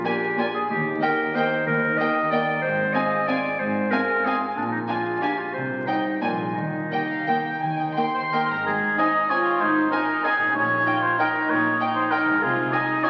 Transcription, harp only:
Already playing: A#2 A#3 G#4 A#4
0.05 D4
0.21 G#4
0.38 A#4
0.54 G#4
0.70 D#3
0.85 D#4
1.01 G4
1.17 A#4
1.34 D#5
1.50 A#4
1.66 D#3
1.81 D#4
1.98 G4
2.15 A#4
2.31 D#5
2.47 A#4
2.62 G#2
2.78 C4
2.94 F4
3.11 G#4
3.28 C5
3.44 G#4
3.59 G#2
3.75 C4
3.92 F4
4.08 G#4
4.25 C5
4.41 G#4
4.56 A#2
4.71 A#3
4.88 D4
5.05 G#4
5.22 A#4
5.38 G#4
5.54 C3
5.70 G3
5.87 D#4
6.05 G4
6.22 A#2
6.40 D4 G#4
6.56 D#3
6.74 D#4
6.91 G4
7.10 A#4
7.28 D#5
7.45 A#4
7.62 D#3
7.79 D#4
7.96 G4
8.15 A#4
8.33 D#5
8.48 G#2 A#4
8.52 C4
8.57 D#4
8.61 G#4
10.37 A#2
10.42 A#3
10.46 D#4
10.50 G4
12.24 C3
12.29 G#3
12.33 D#4
12.38 G#4

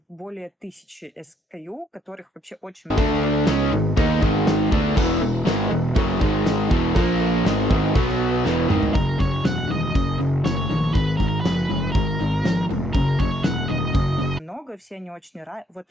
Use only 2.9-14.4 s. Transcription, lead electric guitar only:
8.94 A#4
9.19 C#5
9.45 F#5
9.71 D#5
10.44 C#5
10.93 B4
11.17 A#4
11.28 A#4
11.41 B4
11.92 A#4
12.93 A#4
13.19 C#5
13.43 F#5
13.68 D#5

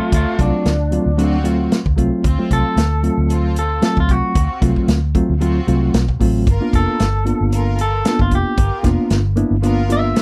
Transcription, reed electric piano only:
Already playing: F#3 A3 C4 F4
0.38 F#3 A3 C4 F4
0.91 F#3 A3 C4 F4
1.17 F#3 A3 C4 D4
1.44 F#3 A3 C4 F4
1.97 F#3 A3 C4 F4
2.38 F#3 A3 C4 F4
3.03 F#3 A3 C4 F4
3.82 F#3 A3 C4 F4
4.61 F#3 A3 C4 F4
5.14 F#3 A3 C4 F4
5.41 F#3 A3 C4 F4
5.67 F#3 A3 C4 F4
6.19 F#3 A3 C4 F4
6.61 A#3 B3 D4 F4
7.25 A#3 B3 D4 F4
8.05 A#3 B3 D4 F4
8.83 A#3 B3 D4 F4
9.36 A#3 B3 D4 E4
9.63 A#3 B3 D4 F4
9.88 A#3 B3 D4 F4

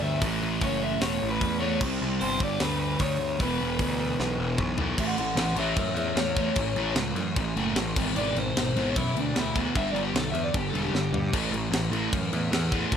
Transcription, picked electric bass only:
0.02 D2
0.22 A1
0.42 A1
0.61 F#1
1.01 E1
1.22 A1
1.42 E2
1.81 C2
2.02 C2
2.21 G1
2.40 G1
2.60 D2
3.00 D2
3.20 D2
3.40 E1
3.61 E1
3.80 D2
4.20 B1
4.39 E1
4.58 B1
4.97 A1
5.17 A1
5.35 A1
5.55 A1
5.76 F#2
5.94 E2
6.15 E2
6.56 A1
6.76 A1
6.96 C#2
7.15 F#2
7.36 A1
7.56 F#1
7.76 A1
7.97 G#1
8.16 G#1
8.35 G#1
8.56 G#1
8.76 G#1
8.96 F#2
9.15 D2
9.35 D2
9.76 G1
9.93 G1
10.13 B1
10.33 E2
10.54 G1
10.74 E1
10.94 G1
11.12 G2
11.34 A1
11.51 A1
11.71 A1
11.91 A1
12.13 F#2
12.33 E2
12.51 E2
12.93 A1

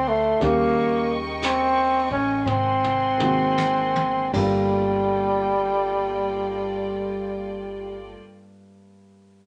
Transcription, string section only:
Already playing: A4 D5 F#5 C6
0.39 A#4 D#5 G5 C#6
2.48 A#4 F#5 G#5 C6
4.34 A#3 F4 A4 D5 G5

